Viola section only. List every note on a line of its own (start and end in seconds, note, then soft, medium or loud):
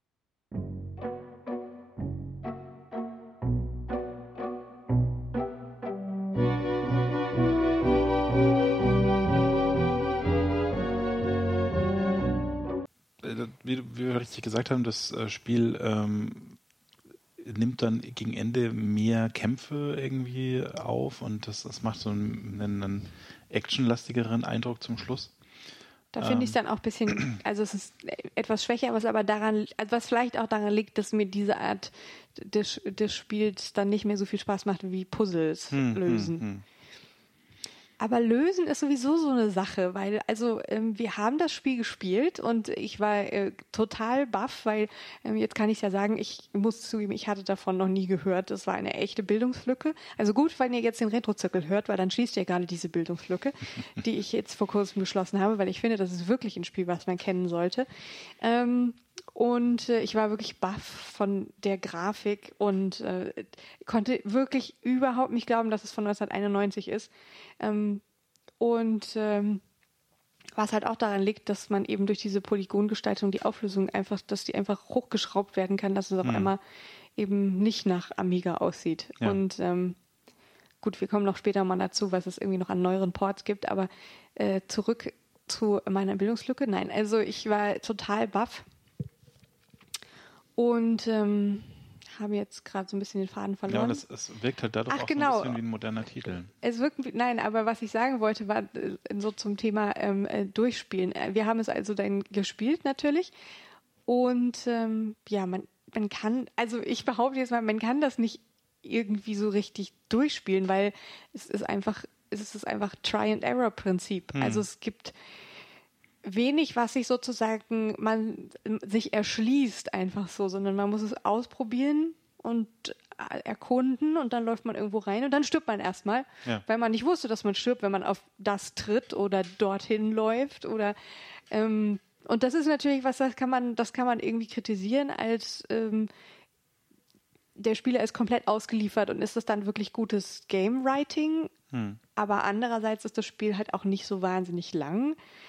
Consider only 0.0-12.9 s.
1.02 1.38 B3 soft
1.51 1.86 B3 soft
2.47 2.83 A#3 soft
2.96 3.32 A#3 soft
3.93 4.29 B3 medium
4.42 4.77 B3 medium
5.37 5.74 B3 soft
5.88 6.24 B3 soft
6.37 6.60 F#4 soft
6.61 6.85 F#4 soft
6.86 7.10 F#4 soft
7.11 7.34 F#4 soft
7.35 7.58 F#4 soft
7.59 7.83 F#4 soft
7.83 8.06 G4 soft
8.08 8.30 G4 soft
8.32 8.54 G4 soft
8.56 8.79 G4 soft
8.80 9.02 G4 soft
9.03 9.27 G4 soft
9.28 9.50 G4 medium
9.52 9.74 G4 soft
9.76 9.99 G4 soft
10.00 10.24 G4 soft
10.24 10.47 G#4 soft
10.49 10.73 G#4 soft
10.74 10.97 F#4 soft
10.98 11.21 F#4 soft
11.23 11.45 F#4 soft
11.46 11.70 F#4 soft
11.72 11.95 F#4 soft
11.97 12.20 F#4 soft
12.69 12.86 F#4 soft